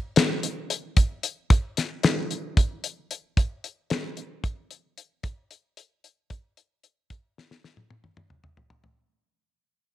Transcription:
0.16 snare, closed hi-hat
0.43 closed hi-hat
0.70 closed hi-hat
0.97 kick, closed hi-hat
1.23 closed hi-hat
1.50 kick, closed hi-hat
1.77 snare, closed hi-hat
2.03 snare, closed hi-hat
2.31 closed hi-hat
2.57 kick, closed hi-hat
2.84 closed hi-hat
3.11 closed hi-hat
3.37 kick, closed hi-hat
3.64 closed hi-hat
3.90 snare, closed hi-hat
4.17 closed hi-hat
4.44 kick, closed hi-hat
4.71 closed hi-hat
4.98 closed hi-hat
5.23 kick, closed hi-hat
5.51 closed hi-hat
5.77 closed hi-hat
6.04 closed hi-hat
6.30 kick, closed hi-hat
6.57 closed hi-hat
6.84 closed hi-hat
7.10 kick, closed hi-hat
7.38 snare
7.51 snare
7.64 snare
7.77 high tom
7.91 high tom
8.04 mid tom
8.17 mid tom
8.30 mid tom
8.44 mid tom
8.57 floor tom
8.70 floor tom
8.84 floor tom

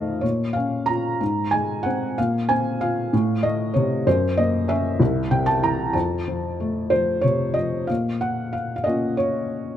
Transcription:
Already playing: F2 D#3 A3 D#5 F5 A5
0.21 A#2 C#5
0.53 C#4 F5
0.86 F4 A#5
1.21 G#2
1.51 G#3 G#5
1.83 C4 F#5
2.18 A#2 F5
2.49 C4 G#5
2.81 F4 F5
3.13 A2
3.43 A3 D#5
3.74 C3 C#5
4.07 F#2 C5
4.37 A#3 D#5
4.68 C#4 E5
5.00 C2
5.31 C3 G5
5.46 A5
5.62 E3 A#5
5.93 F2 A5
6.28 F3
6.60 A3
6.90 F3 C5
7.21 C3 C#5
7.54 F3 D#5
7.87 A#2 F5
8.21 F#5
8.53 F5
8.76 F5
8.84 A#3 C#4 F4 D#5
9.17 C#5

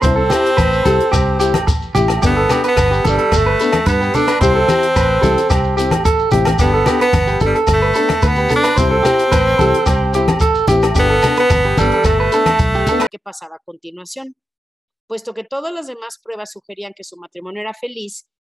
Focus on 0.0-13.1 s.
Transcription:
0.02 C2 C4 C5, kick, closed hi-hat, shekere
0.06 E4, muted steel-string acoustic guitar stroke
0.16 A4
0.29 G4, cross-stick, closed hi-hat, low conga, low agogo, shekere
0.34 E4
0.46 closed hi-hat, shekere
0.57 A1 B4, kick, cross-stick, closed hi-hat, high conga, low agogo, shekere
0.73 shekere
0.85 C2 E4 G4 A4, closed hi-hat, high conga, low conga, shekere
1.00 closed hi-hat
1.12 C2 G4, kick, cross-stick, closed hi-hat, low agogo, shekere
1.40 E4 G4, closed hi-hat, shekere
1.54 A1, cross-stick, closed hi-hat, high conga, low agogo
1.67 muted clean electric guitar stroke, kick, closed hi-hat, shekere
1.82 shekere
1.95 A1 E4 G4, closed hi-hat, low conga, shekere
2.08 cross-stick, closed hi-hat, low agogo, shekere
2.22 G1 G3 B3 D4 G4 A4, kick, closed hi-hat, shekere
2.37 A4
2.49 B3 D4 G4 A4, cross-stick, closed hi-hat, low conga, low agogo, shekere
2.64 B4, closed hi-hat, shekere
2.68 B3
2.77 G1, kick, cross-stick, closed hi-hat, high conga, low agogo, shekere
2.91 G4, shekere
3.04 G1 B3 D4 A4, closed hi-hat, high conga, low conga, shekere
3.09 G3
3.18 A4, closed hi-hat
3.32 G1, kick, cross-stick, closed hi-hat, low agogo, shekere
3.37 A3
3.46 B4
3.59 B3 D4 A4, closed hi-hat, shekere
3.72 cross-stick, closed hi-hat, high conga, low agogo
3.86 G2 B3 B4, kick, closed hi-hat, shekere
4.01 G4, shekere
4.14 B3 D4 A4, closed hi-hat, low conga, shekere
4.28 B4, cross-stick, closed hi-hat, low agogo, shekere
4.41 C2 G3 C4 E4 G4 C5, kick, closed hi-hat, shekere
4.55 A4
4.68 C4 E4 G4, muted clean electric guitar stroke, cross-stick, closed hi-hat, high conga, low agogo, shekere
4.83 closed hi-hat
4.96 A1 B4, kick, cross-stick, closed hi-hat, low agogo, shekere
5.21 C2 C4 E4 G4 A4, closed hi-hat, high conga, low conga, shekere
5.38 closed hi-hat, shekere
5.50 C2 G4, kick, cross-stick, closed hi-hat, low agogo, shekere
5.64 shekere
5.77 C4 E4 G4, closed hi-hat, shekere
5.91 A1, cross-stick, closed hi-hat, high conga, low agogo
6.05 A4, kick, closed hi-hat, shekere
6.19 shekere
6.31 A1 C4 E4 G4, closed hi-hat, low conga, shekere
6.45 cross-stick, closed hi-hat, high conga, low agogo, shekere
6.59 G1 G3 B3 D4 G4, kick, closed hi-hat, shekere
6.63 A4
6.74 A4
6.86 B3 D4 G4 A4, cross-stick, closed hi-hat, low conga, low agogo, shekere
7.01 B3 B4, closed hi-hat, shekere
7.13 G1, kick, cross-stick, closed hi-hat, high conga, low agogo, shekere
7.27 G4, shekere
7.40 G1 B3 D4 A4, closed hi-hat, high conga, low conga, shekere
7.46 G3
7.55 A4, closed hi-hat
7.67 G1, kick, cross-stick, closed hi-hat, low agogo, shekere
7.73 A3
7.82 B4
7.94 B3 D4 A4, closed hi-hat, shekere
8.09 cross-stick, closed hi-hat, high conga, low agogo
8.22 D2 B4, kick, closed hi-hat, shekere
8.28 B3
8.36 G4, shekere
8.49 B3 D4 A4, closed hi-hat, low conga, shekere
8.55 D4
8.63 B4, cross-stick, closed hi-hat, low agogo, shekere
8.76 C2 G3 C4 E4 C5, kick, closed hi-hat, shekere
8.80 G4
8.91 A4
9.03 E4 G4, cross-stick, closed hi-hat, low conga, low agogo, shekere
9.08 C4
9.19 closed hi-hat, shekere
9.32 A1 B4, kick, cross-stick, closed hi-hat, high conga, low agogo, shekere
9.47 shekere
9.59 C2 C4 E4 G4 A4, closed hi-hat, high conga, low conga, shekere
9.74 closed hi-hat
9.86 C2 G4, kick, cross-stick, closed hi-hat, low agogo, shekere
10.14 C4 E4 G4, closed hi-hat, shekere
10.28 A1, cross-stick, closed hi-hat, high conga, low agogo
10.40 A4, kick, closed hi-hat, shekere
10.55 shekere
10.68 A1 C4 E4 G4, closed hi-hat, low conga, shekere
10.82 cross-stick, closed hi-hat, low agogo, shekere
10.95 G1 G3 D4 G4 A4, muted steel-string acoustic guitar stroke, kick, closed hi-hat, shekere
10.99 B3
11.10 A4
11.22 A4, cross-stick, closed hi-hat, low conga, low agogo, shekere
11.26 B3 D4
11.36 B3 B4, closed hi-hat, shekere
11.50 G1, kick, cross-stick, closed hi-hat, high conga, low agogo, shekere
11.63 G4, shekere
11.77 G1 G3 D4 A4, closed hi-hat, high conga, low conga, shekere
11.81 B3
11.91 A4, closed hi-hat
12.04 G1 A3, kick, cross-stick, closed hi-hat, low agogo, shekere
12.20 B4
12.32 B3 D4 A4, closed hi-hat, shekere
12.46 cross-stick, closed hi-hat, high conga, low agogo
12.59 B1, kick, closed hi-hat, shekere
12.74 G4, shekere
12.87 D4 A4, closed hi-hat, low conga, shekere
12.91 B3
13.00 B4, cross-stick, closed hi-hat, low agogo, shekere

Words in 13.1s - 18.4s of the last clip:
qué pasaba a continuación. Puesto que todas las demás pruebas sugerían que su matrimonio era feliz,